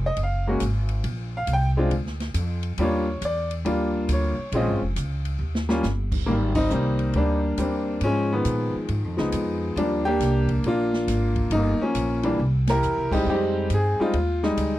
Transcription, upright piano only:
0.06 0.19 D#5 medium
0.23 0.48 F5 medium
0.47 0.60 G#3 medium
0.47 0.60 A#3 medium
0.47 0.61 C#4 medium
0.47 0.61 F#4 medium
1.37 1.50 F5 medium
1.53 1.69 G5 loud
1.77 1.90 G#3 medium
1.77 1.91 C4 medium
1.77 1.91 D4 medium
1.77 1.91 F4 medium
2.79 3.05 G3 medium
2.79 3.06 A#3 medium
2.79 3.06 D4 medium
2.79 3.06 F4 medium
2.84 3.22 C#5 medium
3.25 3.52 D5 medium
3.65 4.32 G3 medium
3.65 4.33 A#3 medium
3.65 4.33 D4 medium
3.65 4.33 F4 medium
4.13 4.52 C#5 medium
4.54 4.79 G#3 medium
4.54 4.80 C4 medium
4.54 4.80 C#4 medium
4.54 4.80 F4 medium
4.54 4.73 D#5 medium
5.69 5.83 G3 medium
5.69 5.83 A#3 medium
5.69 5.83 C#4 medium
5.69 5.83 F4 medium
6.26 7.11 D#3 medium
6.26 6.55 G3 medium
6.26 6.33 A#3 medium
6.55 6.69 G3 medium
6.55 6.70 C4 medium
6.55 6.71 D#4 loud
6.71 7.15 G3 medium
6.71 7.14 A#3 medium
6.71 7.38 C4 medium
6.71 7.38 D#4 medium
7.16 7.57 G3 medium
7.16 7.58 A#3 medium
7.16 7.59 D4 medium
7.58 8.02 G3 medium
7.58 8.03 A#3 soft
7.58 8.03 C4 medium
7.58 8.03 D4 medium
8.04 8.32 F3 medium
8.04 8.87 G#3 medium
8.04 8.33 C#4 loud
8.33 9.16 D#3 medium
8.33 9.15 F3 medium
8.33 8.73 B3 medium
9.17 9.73 F3 medium
9.17 9.74 G#3 medium
9.17 9.74 B3 medium
9.17 9.74 D#4 medium
9.78 10.03 F3 medium
9.78 10.04 G3 medium
9.78 10.04 A#3 medium
9.78 10.04 D4 medium
10.05 10.65 A#3 medium
10.05 10.65 D4 medium
10.05 10.46 G4 loud
10.66 11.49 A#3 medium
10.66 11.49 D4 medium
10.66 11.50 F4 loud
11.52 11.82 A#3 medium
11.52 11.82 D#4 medium
11.81 12.37 F3 medium
11.81 12.23 A#3 medium
11.81 12.22 C#4 medium
12.23 12.37 E3 medium
12.23 12.38 G3 medium
12.23 12.38 A#3 medium
12.23 12.38 D4 medium
12.70 13.24 E4 medium
12.70 13.11 G4 medium
12.70 13.10 A#4 loud
13.12 13.67 G3 medium
13.12 13.67 G#3 medium
13.12 13.29 C4 medium
13.12 13.29 D#4 medium
13.12 13.26 G4 medium
13.30 14.00 C4 medium
13.30 14.00 D#4 medium
13.30 13.69 G4 loud
13.74 13.99 G#4 medium
14.00 14.13 G3 medium
14.00 14.13 G#3 medium
14.00 14.14 C4 medium
14.00 14.14 D#4 medium
14.00 14.41 F4 medium
14.43 14.78 G3 medium
14.43 14.78 G#3 medium
14.43 14.78 D#4 medium

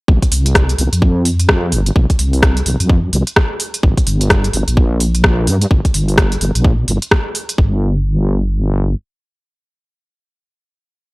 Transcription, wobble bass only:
0.08 0.19 C2 medium
0.32 0.75 C2 medium
0.79 0.89 C2 medium
0.93 1.74 F2 loud
1.72 1.91 G1 loud
1.96 2.06 C2 medium
2.19 2.62 C2 medium
2.66 2.77 C2 medium
2.80 3.09 F2 loud
3.13 3.24 C2 medium
3.83 3.94 G1 loud
4.07 4.50 G1 medium
4.54 4.64 G1 medium
4.68 5.49 A#1 medium
5.47 5.66 G2 loud
5.71 5.81 G1 loud
5.94 6.37 G1 medium
6.41 6.52 G1 medium
6.55 6.84 A#1 loud
6.88 6.99 G1 medium
7.58 8.95 G1 medium

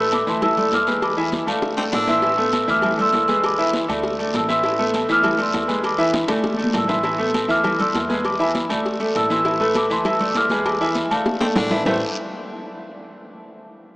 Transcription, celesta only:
0.00 0.15 E6 medium
0.14 0.27 B5 medium
0.14 0.29 D6 medium
0.29 0.35 A5 medium
0.29 0.35 C6 loud
0.43 0.71 A5 medium
0.43 0.71 E6 loud
0.74 1.02 D6 medium
0.74 1.04 F6 loud
1.03 1.10 B5 medium
1.03 1.10 D6 loud
1.19 1.47 G#5 medium
1.19 1.47 B5 medium
1.47 1.90 F5 medium
1.47 1.89 A5 medium
1.93 2.00 A5 medium
1.93 2.01 E6 loud
2.10 2.65 C6 medium
2.10 2.65 E6 loud
2.70 2.97 D6 medium
2.70 3.00 F6 loud
3.01 3.42 C6 medium
3.01 3.42 E6 loud
3.45 3.59 B5 medium
3.45 3.60 D6 loud
3.60 4.02 G#5 medium
3.60 4.01 B5 medium
4.35 4.41 A5 medium
4.35 4.43 E6 loud
4.50 5.06 C6 medium
4.50 5.06 E6 loud
5.12 5.38 D6 medium
5.12 5.39 F6 loud
5.41 5.83 C6 medium
5.41 5.82 E6 loud
5.86 5.99 B5 medium
5.86 5.99 D6 loud
6.01 6.43 G#5 medium
6.01 6.42 B5 medium
6.76 6.89 A5 medium
6.76 6.90 E6 loud
6.91 7.46 C6 medium
6.91 7.47 E6 loud
7.51 7.78 D6 medium
7.51 7.78 F6 loud
7.81 8.23 C6 medium
7.81 8.22 E6 loud
8.25 8.39 B5 medium
8.25 8.39 D6 loud
8.41 8.83 G#5 medium
8.41 8.82 B5 medium
9.16 9.23 A5 medium
9.16 9.23 E6 loud
9.31 9.73 C6 medium
9.31 9.77 E6 loud
9.76 9.90 B5 medium
9.76 9.90 D6 medium
9.92 9.99 A5 medium
9.92 9.99 C6 loud
10.07 10.35 A5 medium
10.07 10.35 E6 loud
10.37 10.64 D6 medium
10.37 10.67 F6 loud
10.66 10.80 B5 medium
10.66 10.80 D6 loud
10.81 11.09 G#5 medium
10.81 11.10 B5 medium
11.11 11.54 F5 medium
11.11 11.53 A5 medium

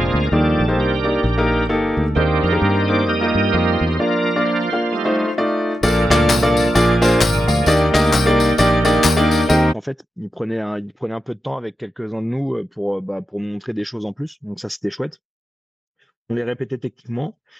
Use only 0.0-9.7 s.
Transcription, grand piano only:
0.00 0.19 A#3 medium
0.00 0.19 F4 medium
0.00 0.19 G#4 medium
0.00 0.19 C5 medium
0.32 1.01 D#3 medium
0.32 0.59 A#3 medium
0.32 0.59 D#4 medium
0.32 0.59 G4 medium
0.32 0.59 D5 medium
0.68 0.91 A#3 medium
0.68 0.91 D#4 medium
0.68 0.91 G4 medium
0.68 0.91 C5 medium
1.04 1.23 A#3 medium
1.04 1.24 D#4 medium
1.04 1.24 G4 medium
1.04 1.24 D5 medium
1.38 1.60 A#3 medium
1.38 1.60 D#4 medium
1.38 1.61 G4 medium
1.38 1.61 A#4 medium
1.69 2.03 A#3 medium
1.69 2.03 D#4 medium
1.69 2.03 G4 medium
1.69 2.03 A4 medium
2.16 2.85 D#3 medium
2.16 2.43 A#3 medium
2.16 2.43 D#4 medium
2.16 2.43 G4 medium
2.16 2.43 C5 medium
2.52 2.75 A#3 medium
2.52 2.75 D#4 medium
2.52 2.75 G4 medium
2.52 2.75 A#4 medium
2.89 3.08 A#3 medium
2.89 3.08 D#4 medium
2.89 3.08 G4 medium
2.89 3.08 C5 medium
3.21 3.44 A#3 medium
3.21 3.44 F4 medium
3.21 3.44 G4 medium
3.21 3.44 D#5 medium
3.54 3.87 A#3 medium
3.54 3.87 F4 medium
3.54 3.87 G4 medium
3.54 3.87 D#5 medium
3.99 4.27 A#3 medium
3.99 4.27 D4 medium
3.99 4.27 F4 medium
3.99 4.27 D5 medium
4.36 4.59 A#3 medium
4.36 4.59 D4 medium
4.36 4.59 F4 medium
4.36 4.59 D5 medium
4.72 4.91 A#3 medium
4.72 4.92 D4 medium
4.72 4.92 F4 medium
4.72 4.92 F5 medium
5.05 5.28 A3 medium
5.05 5.28 D#4 medium
5.05 5.28 F4 medium
5.05 5.28 C5 medium
5.38 5.71 A3 medium
5.38 5.71 D#4 medium
5.38 5.71 F4 medium
5.38 5.71 D5 medium
5.83 6.52 A#2 medium
5.83 6.01 A#3 medium
5.83 6.01 D4 medium
5.83 6.01 F4 medium
5.83 6.01 A4 medium
5.83 6.01 D5 loud
6.10 6.29 A#3 loud
6.10 6.29 D4 medium
6.10 6.29 F4 medium
6.10 6.29 A4 medium
6.10 6.30 D5 loud
6.43 6.66 A#3 medium
6.43 6.66 D4 medium
6.43 6.66 F4 medium
6.43 6.66 A4 medium
6.43 6.66 D5 loud
6.75 7.44 A#2 medium
6.75 6.93 A#3 medium
6.75 6.93 D4 medium
6.75 6.93 F4 medium
6.75 6.93 G#4 medium
6.75 6.93 D5 loud
7.02 7.21 A#3 medium
7.02 7.21 D4 medium
7.02 7.21 F4 medium
7.02 7.21 G#4 medium
7.02 7.21 C5 loud
7.20 7.47 A#4 medium
7.20 7.46 D5 medium
7.48 7.66 D5 medium
7.48 7.91 F5 medium
7.67 8.36 D#3 medium
7.67 7.85 A#3 medium
7.67 7.85 D4 medium
7.67 7.85 D#4 medium
7.67 7.85 G4 medium
7.67 7.85 D5 loud
7.94 8.13 A#3 loud
7.94 8.13 D4 medium
7.94 8.13 D#4 medium
7.94 8.13 G4 medium
7.94 8.13 D#5 loud
8.26 8.49 A#3 medium
8.26 8.49 D4 medium
8.26 8.49 D#4 medium
8.26 8.49 G4 medium
8.26 8.49 D5 loud
8.58 8.76 A#3 medium
8.58 8.76 D4 medium
8.58 8.77 D#4 medium
8.58 8.77 G4 medium
8.58 8.77 D5 loud
8.85 9.04 A#3 medium
8.85 9.04 D4 medium
8.85 9.04 D#4 medium
8.85 9.04 G4 medium
8.85 9.04 D5 loud
9.17 9.40 A#3 medium
9.17 9.40 D4 medium
9.17 9.40 D#4 medium
9.17 9.40 G4 medium
9.17 9.40 D5 loud
9.49 9.74 D#3 medium
9.49 9.67 C4 medium
9.49 9.68 D#4 medium
9.49 9.67 G4 medium
9.49 9.68 A#4 medium
9.49 9.68 D#5 loud

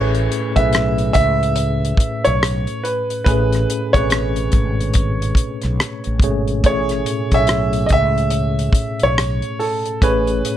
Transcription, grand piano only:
0.00 0.52 C#5 medium
0.56 1.12 E5 medium
1.13 2.28 E5 loud
2.24 2.85 C#5 medium
2.84 3.23 B4 medium
3.24 3.96 B4 medium
3.93 6.17 C#5 medium
6.66 7.35 C#5 medium
7.34 7.88 E5 loud
7.86 7.91 D#5 medium
7.93 9.05 E5 medium
9.03 9.63 C#5 medium
9.59 10.03 A4 medium
10.03 10.57 B4 medium

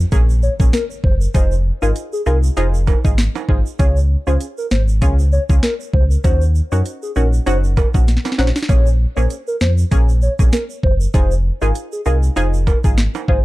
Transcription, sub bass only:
0.12 0.49 A#1 loud
0.60 0.70 A#1 loud
1.04 1.28 F#1 loud
1.35 1.72 F1 loud
1.82 1.93 G#1 medium
2.26 2.50 C2 medium
2.57 2.94 F1 loud
3.05 3.28 G#1 medium
3.49 3.62 G#1 medium
3.79 4.17 C#2 loud
4.27 4.38 C#2 loud
4.71 5.03 G#1 medium
5.02 5.39 C#2 loud
5.49 5.60 C#2 medium
5.94 6.17 C#2 loud
6.24 6.61 D#2 loud
6.72 6.83 F#2 medium
7.16 7.40 A#1 medium
7.47 7.84 F#1 loud
7.94 8.18 A#1 medium
8.39 8.52 A#1 loud
8.69 9.06 A#1 loud
9.17 9.27 A#1 medium
9.61 9.85 F2 medium
9.92 10.29 A#1 loud
10.39 10.50 A#1 medium
10.83 11.07 F#1 medium
11.14 11.51 F1 loud
11.62 11.72 G#1 medium
12.06 12.30 C2 medium
12.37 12.74 F1 loud
12.84 13.08 G#1 medium
13.28 13.42 G#1 medium

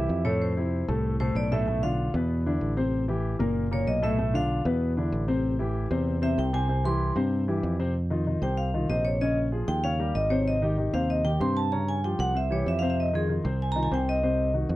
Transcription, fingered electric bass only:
0.09 0.83 F2 medium
0.88 1.32 C2 loud
1.35 2.09 B1 medium
2.14 2.58 E2 medium
2.61 3.34 A1 medium
3.40 3.84 F#1 medium
3.87 4.60 B1 medium
4.65 5.09 E2 loud
5.12 5.85 A1 loud
5.91 6.35 E2 loud
6.38 7.11 C2 loud
7.16 7.60 G2 medium
7.63 8.36 F2 medium
8.42 8.86 C2 medium
8.89 9.62 A#1 medium
9.68 10.12 D#2 loud
10.15 10.88 G#1 medium
10.93 11.37 D#2 medium
11.40 12.13 G2 medium
12.19 12.63 C2 loud
12.66 13.39 F2 medium
13.45 13.88 C2 loud
13.91 14.64 C2 medium
14.69 14.76 F2 loud

